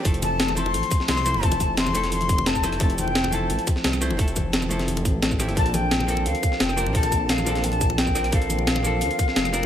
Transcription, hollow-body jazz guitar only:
X:1
M:4/4
L:1/8
Q:1/4=174
K:F
V:1 name="Hollow-body jazz guitar"
[F,A,CEA]3 [F,A,CEA]4 [F,A,CEc] | [F,A,CEA]3 [F,A,CEA]4 [F,A,CEc] | [F,A,CEA]3 [F,A,CEA]4 [F,A,CEc] | [F,A,CEA]3 [F,A,CEA]4 [F,A,CEG] |
[F,B,CDA]3 [F,B,CDA]4 [F,B,CDB] | [F,B,CDA]3 [F,B,CDA]4 [F,B,CDB] | [F,B,CDA]3 [F,B,CDA]4 [F,B,CDB] |]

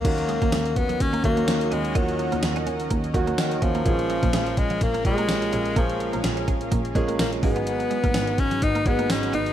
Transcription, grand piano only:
X:1
M:4/4
L:1/8
Q:"Swing 16ths" 1/4=126
K:Ebm
V:1 name="Grand piano"
[E,G,B,DG]3 z2 [E,G,B,DG]2 z | [E,G,B,DFG]3 z2 [E,G,B,DG]2 z | [F,A,B,CDA]3 z2 [F,A,B,D=GA]2 z | [F,A,B,DA]3 z2 [F,A,B,DA]2 [G,A,CEA]- |
[G,A,CEA]2 z3 [G,A,CEA]2 z |]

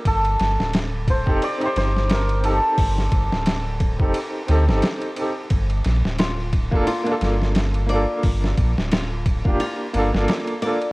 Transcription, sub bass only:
X:1
M:4/4
L:1/16
Q:"Swing 16ths" 1/4=88
K:Gm
V:1 name="Sub bass" clef=bass
G,,,2 G,,, D,,,4 F,,, z2 G,,,4- G,,, z | G,,,2 G,,, D,,,4 F,,, z2 D,, G,,, z4 | G,,,2 B,,, D,,,4 F,,, z2 G,,,4- G,,, z | G,,,2 B,,, D,,,4 F,,, z2 G,,, G,,, z4 |]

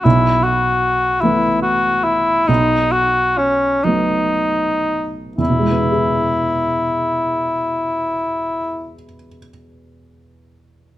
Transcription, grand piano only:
X:1
M:12/8
L:1/8
Q:3/8=43
K:E
V:1 name="Grand piano" clef=bass
B,,,3 [E,A,B,]3 B,,,3 [F,A,B,]3 | [E,,B,,G,B,EG]12 |]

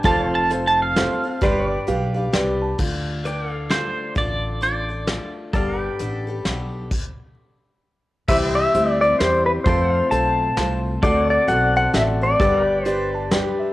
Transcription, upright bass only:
X:1
M:3/4
L:1/8
Q:"Swing" 1/4=131
K:Ddor
V:1 name="Upright bass" clef=bass
F,,,6 | G,,,2 B,,,2 C,,2 | D,,6 | A,,,6 |
G,,,2 A,,,2 B,,,2 | z6 | C,,2 D,,2 E,,2 | F,,2 B,,,2 C,,2 |
D,,2 B,,,2 A,,,2 | G,,,6 |]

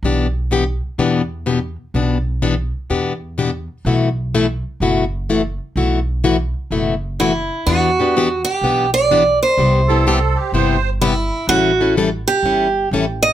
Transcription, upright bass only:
X:1
M:4/4
L:1/8
Q:"Swing" 1/4=126
K:Em
V:1 name="Upright bass" clef=bass
B,,,4 E,,4 | B,,,4 E,,4 | B,,,4 F,,,4 | B,,,4 F,,,4 |
E,,4 B,,,4 | C,,4 G,,,4 | A,,,4 G,,,2 A,,,2 |]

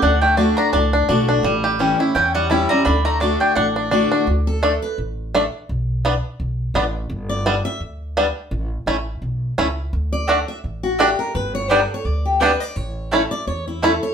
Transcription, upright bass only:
X:1
M:4/4
L:1/8
Q:"Swing" 1/4=170
K:D
V:1 name="Upright bass" clef=bass
D,,4 C,,2 B,,,2 | A,,,4 E,,4 | D,,4 A,,,4 | D,,4 A,,,4 |
B,,,4 B,,,2 A,,,2 | G,,,4 D,,4 | A,,,2 A,,,2 B,,,2 C,,2 | D,,4 A,,,4 |
G,,,4 D,,4 | A,,,4 E,,4 |]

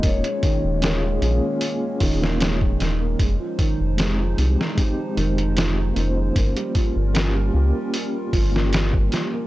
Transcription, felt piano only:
X:1
M:4/4
L:1/16
Q:"Swing 16ths" 1/4=76
K:Fm
V:1 name="Felt piano" clef=bass
B, A, E, z B, A, z4 E, B, A,2 E, B, | A, F, E, z A, F, z4 E, A, F,2 E, A, | B, G, F, z B, G, z4 F, B, G,2 F, B, |]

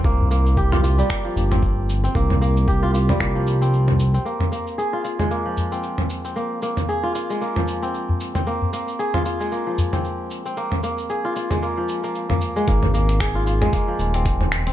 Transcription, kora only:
X:1
M:4/4
L:1/16
Q:"Swing 16ths" 1/4=114
K:Cphr
V:1 name="Kora"
B, z B,2 G F F G, B, F,2 C z3 C | B, z B,2 G F F G, B, F,2 C z3 C | B, z B,2 A F F A, B, F,2 C z3 C | B, z B,2 A F F A, B, F,2 C z3 C |
B, z B,2 A F F A, B, F,2 C z3 C | B, z B,2 A F F A, B, F, z B, z B, z A, | B, z B,2 A F F A, B, F,2 C z3 C |]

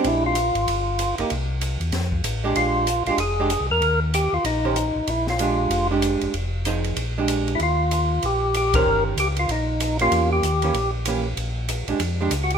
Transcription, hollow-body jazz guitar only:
X:1
M:4/4
L:1/8
Q:"Swing" 1/4=191
K:Bbmix
V:1 name="Hollow-body jazz guitar"
[A,DG]2 z4 z [B,EG] | z6 z [A,DG]- | [A,DG]2 z [A,DG] z [A,DG] z2 | z4 z [E,_DGc] z2 |
z2 [A,DG]3 [A,DG]3 | z2 [F,CEA]2 z [A,DG]3 | z6 z [E,_DGc]- | [E,_DGc]2 z4 z [B,DG]- |
[B,_DG]2 z [=E,B,^CG] z2 [E,B,CG] z | z3 [A,DG] z [A,DG] z2 |]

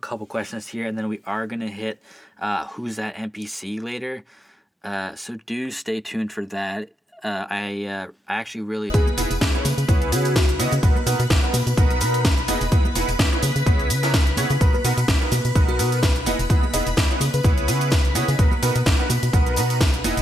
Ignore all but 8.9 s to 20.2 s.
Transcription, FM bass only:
X:1
M:4/4
L:1/16
Q:"Swing 16ths" 1/4=127
K:B
V:1 name="FM bass" clef=bass
E,, z E,,, E,,, E,, z C, C, C,,2 C,2 C,,2 C, C, | B,,, z B,, B,, B,,, z B,, B,, B,,,2 B,,2 B,,,2 E,,, E,,, | E,, z E,,, E,,, E,, z C, C, C,,2 C,2 C,,2 C, C, | B,,, z B,, B,, B,,, z B,, B,, B,,,2 B,,2 B,,,2 E,,, E,,, |
E,, z E,,, E,,, E,, z C, C, C,,2 C,2 C,,2 C, C, | B,,, z B,, B,, B,,, z B,, B,, B,,,2 B,,2 B,,,2 E,,, E,,, |]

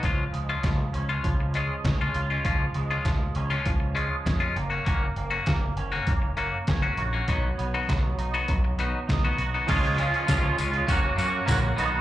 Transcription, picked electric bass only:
X:1
M:4/4
L:1/8
Q:1/4=99
K:Dbmix
V:1 name="Picked electric bass" clef=bass
D,, D,, D,, D,, D,,2 D,, D,, | D,, D,, D,, D,, D,,2 F,, G,,, | G,,, G,,, G,,, G,,, G,,,2 G,,, B,,, | C,, C,, C,, C,, C,,2 C,, C,, |
D,,2 D,, D,, G,,, G,, B,,, C,, |]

